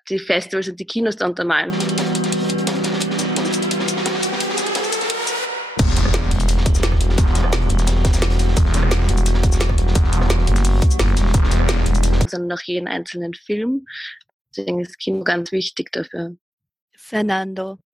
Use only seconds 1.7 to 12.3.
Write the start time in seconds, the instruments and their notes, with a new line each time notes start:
Already playing: synth drone E3 G3 B3 F#4, riser
1.72 snare
1.80 snare, closed hi-hat
1.89 closed hi-hat
1.98 snare, closed hi-hat
2.06 closed hi-hat
2.15 closed hi-hat
2.24 snare, closed hi-hat
2.32 closed hi-hat, open hi-hat
2.49 closed hi-hat
2.58 closed hi-hat
2.67 snare, closed hi-hat
2.75 closed hi-hat
2.84 snare, closed hi-hat
2.93 snare
3.00 closed hi-hat
3.10 snare
3.19 snare, closed hi-hat, cabasa
3.36 snare, closed hi-hat
3.45 snare, cabasa
3.52 closed hi-hat, cabasa
3.62 closed hi-hat
3.71 closed hi-hat
3.79 snare
3.88 closed hi-hat, cabasa
3.97 snare
4.06 snare, closed hi-hat
4.14 snare
4.23 closed hi-hat, cabasa
4.32 snare
4.40 closed hi-hat
4.49 snare
4.57 snare, closed hi-hat, cabasa
4.66 closed hi-hat
4.75 snare, closed hi-hat
4.84 closed hi-hat, cabasa
4.93 closed hi-hat, cabasa
5.01 snare, closed hi-hat
5.10 closed hi-hat, open hi-hat
5.27 closed hi-hat, cabasa
5.35 closed hi-hat
5.79 detuned saw bass E1, synth drone E3 G3 B3 F#4, kick, closed hi-hat, crash, impact, cabasa
5.88 snare
5.96 snare, closed hi-hat, cabasa
6.05 cross-stick
6.14 snare, closed hi-hat, cabasa
6.23 snare
6.31 fm bass E1, closed hi-hat
6.40 closed hi-hat, cabasa
6.49 closed hi-hat, cabasa
6.57 snare
6.66 kick, closed hi-hat, cabasa
6.75 snare, cabasa
6.83 snare, closed hi-hat, cabasa
6.92 kick, cross-stick, snare
7.01 closed hi-hat
7.09 snare
7.18 detuned saw bass E1, kick, closed hi-hat, cabasa
7.26 snare
7.35 snare, closed hi-hat, cabasa
7.44 cross-stick
7.52 snare, closed hi-hat, cabasa
7.61 closed hi-hat
7.69 fm bass E1, closed hi-hat
7.78 snare, closed hi-hat, cabasa
7.87 snare, closed hi-hat, cabasa
7.96 snare
8.05 kick, snare, closed hi-hat, cabasa
8.13 snare, closed hi-hat, cabasa
8.22 snare, closed hi-hat, cabasa
8.30 snare, closed hi-hat
8.39 snare, closed hi-hat, cabasa
8.48 snare
8.57 detuned saw bass E1, kick, closed hi-hat, cabasa
8.66 snare
8.74 snare, closed hi-hat, cabasa
8.83 cross-stick
8.91 snare, closed hi-hat, cabasa
9.00 snare
9.09 fm bass E1, closed hi-hat
9.17 closed hi-hat, cabasa
9.26 closed hi-hat, cabasa
9.34 snare
9.43 kick, closed hi-hat, cabasa
9.52 snare, cabasa
9.60 snare, closed hi-hat, cabasa
9.68 kick, cross-stick, snare
9.78 closed hi-hat
9.87 snare
9.95 detuned saw bass E1, kick, closed hi-hat, cabasa
10.04 snare
10.13 closed hi-hat, cabasa
10.21 cross-stick, snare
10.30 snare, closed hi-hat, cabasa
10.38 snare
10.47 fm bass F#1, closed hi-hat
10.56 snare, closed hi-hat, cabasa
10.65 closed hi-hat, open hi-hat, cabasa
10.82 kick, closed hi-hat, cabasa
10.91 closed hi-hat, cabasa
10.99 fm bass F#1, snare, closed hi-hat, cabasa
11.08 closed hi-hat
11.16 fm bass E1, snare, closed hi-hat, cabasa
11.26 snare
11.34 detuned saw bass E1, synth drone D4, kick, closed hi-hat, cabasa
11.44 snare
11.51 snare, closed hi-hat, cabasa
11.60 cross-stick
11.69 snare, closed hi-hat, cabasa
11.77 snare
11.86 fm bass E1, closed hi-hat
11.94 closed hi-hat, cabasa
12.03 closed hi-hat, cabasa
12.12 snare
12.21 kick, closed hi-hat, cabasa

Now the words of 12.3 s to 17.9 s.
sondern auch jeden einzelnen Film. Deswegen ist Kino ganz wichtig dafür. Fernando,